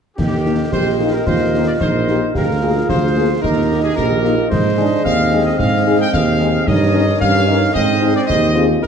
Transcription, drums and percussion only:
0.18 concert bass drum, snare, crash
0.72 concert bass drum, snare
1.26 concert bass drum, snare
1.80 concert bass drum, snare
2.08 snare
2.35 concert bass drum, snare
2.89 concert bass drum, snare
3.44 concert bass drum, snare
3.98 concert bass drum, snare
4.25 snare
4.51 concert bass drum, snare, crash
5.06 concert bass drum, snare
5.59 concert bass drum, snare
6.14 concert bass drum, snare
6.40 snare
6.67 concert bass drum, snare
7.21 concert bass drum, snare
7.75 concert bass drum, snare
8.30 concert bass drum, snare
8.84 concert bass drum, snare, crash

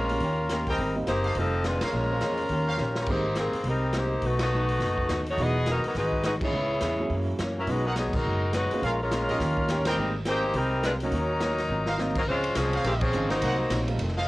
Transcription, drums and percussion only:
0.09 open hi-hat
0.20 kick, open hi-hat
0.49 snare, closed hi-hat
0.67 kick, open hi-hat
0.78 kick, open hi-hat
1.07 snare, closed hi-hat
1.24 open hi-hat
1.35 kick, open hi-hat
1.64 snare, closed hi-hat
1.81 snare, ride
2.21 snare, closed hi-hat
2.38 open hi-hat
2.49 kick, open hi-hat
2.78 snare
2.96 snare
3.06 kick, crash
3.35 snare, closed hi-hat
3.53 open hi-hat
3.64 kick, open hi-hat
3.93 snare, closed hi-hat
4.22 kick, open hi-hat
4.39 snare, ride
4.69 open hi-hat
4.80 kick, snare, open hi-hat
4.97 kick
5.09 snare, closed hi-hat
5.26 open hi-hat
5.38 kick, open hi-hat
5.66 snare, closed hi-hat
5.84 open hi-hat
5.95 kick, snare, open hi-hat
6.12 kick
6.23 snare, closed hi-hat
6.41 kick, crash
6.81 snare, closed hi-hat
7.10 kick, open hi-hat
7.39 snare, closed hi-hat
7.67 kick, open hi-hat
7.96 snare, closed hi-hat
8.13 kick, crash
8.53 snare, closed hi-hat
8.71 open hi-hat
8.82 kick, open hi-hat
9.11 snare, closed hi-hat
9.29 open hi-hat
9.40 kick, snare, open hi-hat
9.57 kick
9.69 snare, closed hi-hat
9.85 snare, ride
10.25 snare, closed hi-hat
10.54 kick, open hi-hat
10.83 snare, closed hi-hat
11.00 open hi-hat
11.12 kick, open hi-hat
11.40 snare, closed hi-hat
11.58 snare, open hi-hat
11.86 snare
11.98 snare
12.15 kick, crash
12.27 kick
12.44 ride
12.55 kick, snare, hi-hat pedal, ride
12.73 ride
12.84 kick, ride
13.01 kick, crash
13.13 hi-hat pedal
13.30 snare, ride
13.42 kick, ride
13.70 kick, snare, hi-hat pedal, ride
13.88 ride
13.99 kick, ride
14.08 snare
14.18 snare

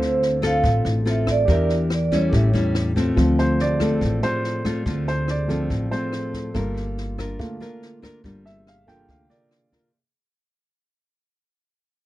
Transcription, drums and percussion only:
0.01 snare
0.22 snare
0.43 kick, cross-stick, snare
0.64 kick, snare
0.85 snare
1.06 snare
1.27 kick, cross-stick, snare
1.48 kick, snare
1.69 snare
1.90 cross-stick, snare
2.12 kick, snare
2.33 kick, snare
2.54 snare
2.75 cross-stick, snare
2.96 kick, snare
3.17 kick, cross-stick, snare
3.38 snare
3.59 snare
3.80 kick, cross-stick, snare
4.01 kick, snare
4.22 snare
4.44 snare
4.65 kick, cross-stick, snare
4.86 kick, snare
5.07 snare
5.28 cross-stick, snare
5.49 kick, snare
5.70 kick, snare
5.92 snare
6.13 cross-stick, snare
6.33 kick, snare
6.55 kick, cross-stick, snare
6.76 snare
6.98 snare
7.18 kick, cross-stick, snare
7.39 kick, snare
7.61 snare
7.82 snare
8.03 kick, cross-stick, snare
8.24 kick, snare
8.46 snare
8.67 cross-stick, snare
8.88 kick, snare
9.08 kick, snare
9.30 snare
9.51 cross-stick, snare
9.72 kick, snare

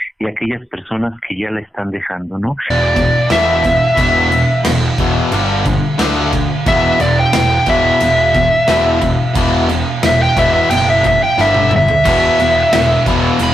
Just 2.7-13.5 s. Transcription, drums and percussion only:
2.96 kick, crash
3.30 snare, crash
3.64 kick, crash
3.97 kick, crash
4.32 crash
4.65 snare, crash
4.98 kick, crash
5.32 crash
5.65 kick, crash
5.99 snare, crash
6.33 kick, crash
6.66 kick, crash
7.00 crash
7.33 snare, crash
7.66 kick, crash
8.00 crash
8.34 kick, crash
8.68 snare, crash
9.01 kick, crash
9.35 kick, crash
9.69 crash
10.03 snare, crash
10.37 kick, crash
10.70 crash
11.04 kick, crash
11.38 snare
11.54 high tom
11.71 mid tom
11.88 floor tom
12.05 kick, crash
12.40 crash
12.73 snare, crash
13.06 kick, crash
13.39 crash

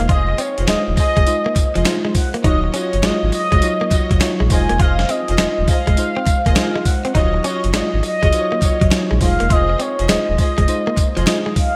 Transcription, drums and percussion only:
0.09 kick, closed hi-hat
0.38 closed hi-hat, tambourine
0.58 closed hi-hat
0.68 snare, clap, closed hi-hat, tambourine
0.97 kick, open hi-hat, tambourine
1.17 kick, closed hi-hat
1.27 closed hi-hat, tambourine
1.56 kick, clap, closed hi-hat, tambourine
1.75 closed hi-hat
1.85 snare, clap, closed hi-hat, tambourine
2.15 kick, open hi-hat, tambourine
2.34 closed hi-hat
2.44 kick, closed hi-hat
2.74 closed hi-hat, tambourine
2.93 closed hi-hat
3.03 snare, clap, closed hi-hat, tambourine
3.32 open hi-hat, tambourine
3.52 kick, closed hi-hat
3.62 closed hi-hat, tambourine
3.91 kick, clap, closed hi-hat, tambourine
4.11 kick, closed hi-hat
4.21 snare, clap, closed hi-hat, tambourine
4.50 kick, open hi-hat, tambourine
4.69 closed hi-hat
4.80 kick, closed hi-hat
4.99 snare
5.09 closed hi-hat, tambourine
5.28 closed hi-hat
5.38 snare, clap, closed hi-hat, tambourine
5.68 kick, open hi-hat, tambourine
5.87 kick, closed hi-hat
5.97 closed hi-hat, tambourine
6.26 kick, clap, closed hi-hat, tambourine
6.46 kick, closed hi-hat
6.56 snare, clap, closed hi-hat, tambourine
6.85 kick, open hi-hat, tambourine
7.05 closed hi-hat
7.15 kick, closed hi-hat
7.44 closed hi-hat, tambourine
7.64 closed hi-hat
7.74 snare, clap, closed hi-hat, tambourine
8.03 open hi-hat, tambourine
8.23 kick, closed hi-hat
8.33 closed hi-hat, tambourine
8.62 kick, clap, closed hi-hat, tambourine
8.81 kick, closed hi-hat
8.91 snare, clap, closed hi-hat, tambourine
9.21 kick, open hi-hat, tambourine
9.40 closed hi-hat
9.50 kick, closed hi-hat
9.80 closed hi-hat, tambourine
9.99 closed hi-hat
10.09 snare, clap, closed hi-hat, tambourine
10.38 kick, open hi-hat, tambourine
10.58 kick, closed hi-hat
10.68 closed hi-hat, tambourine
10.97 kick, clap, closed hi-hat, tambourine
11.17 closed hi-hat
11.27 snare, clap, closed hi-hat, tambourine
11.56 kick, open hi-hat, tambourine

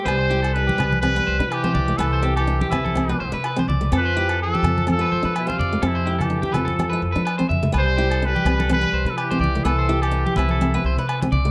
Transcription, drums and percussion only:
0.08 low agogo
0.44 low agogo
0.69 high conga
0.80 low conga, low agogo
0.93 high conga
1.03 high conga, low agogo
1.52 low agogo
1.64 high conga
1.75 low conga
2.00 low agogo
2.37 low agogo
2.61 high conga
2.72 low conga, low agogo
2.86 high conga
2.97 high conga, low agogo
3.44 low agogo
3.59 high conga
3.70 low conga
3.93 low agogo
4.29 low agogo
4.55 high conga
4.64 low conga, low agogo
4.78 high conga
4.88 high conga, low agogo
5.36 low agogo
5.50 high conga
5.61 low conga
5.83 low agogo
6.21 low conga, low agogo
6.43 high conga
6.54 low conga, low agogo
6.68 high conga
6.79 high conga, low agogo
7.27 low agogo
7.40 high conga
7.51 low conga
7.63 low conga
7.74 low agogo
8.12 low agogo
8.36 high conga
8.46 low conga, low agogo
8.60 high conga
8.70 high conga, low agogo
9.18 low agogo
9.31 high conga
9.44 low conga
9.66 low agogo
10.03 low agogo
10.27 high conga
10.36 low conga, low agogo
10.49 high conga
10.61 high conga, low agogo
11.09 low agogo
11.22 high conga
11.32 low conga

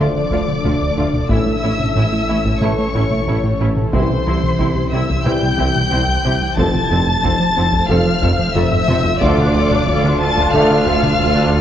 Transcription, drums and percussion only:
0.30 taiko
0.48 taiko mid
0.64 taiko mid
1.13 taiko mid
1.29 taiko
1.46 taiko mid
1.79 taiko mid
1.95 taiko
2.45 taiko
2.61 taiko mid
2.94 taiko
3.11 taiko mid
3.28 taiko mid
3.77 taiko mid
3.93 taiko
4.10 taiko mid
4.43 taiko mid
4.60 taiko
5.09 taiko
5.26 taiko mid
5.58 taiko
5.75 taiko mid
5.92 taiko mid
6.41 taiko mid
6.57 taiko
6.74 taiko mid
7.07 taiko mid
7.23 taiko
7.73 taiko
7.89 taiko mid
8.22 taiko
8.39 taiko mid
8.55 taiko mid
8.72 taiko low-mid
8.88 taiko mid
9.04 taiko low
9.21 taiko
9.38 taiko mid
9.70 taiko mid
9.87 taiko
10.36 taiko
10.53 taiko mid
10.86 taiko
11.02 taiko mid
11.19 taiko mid

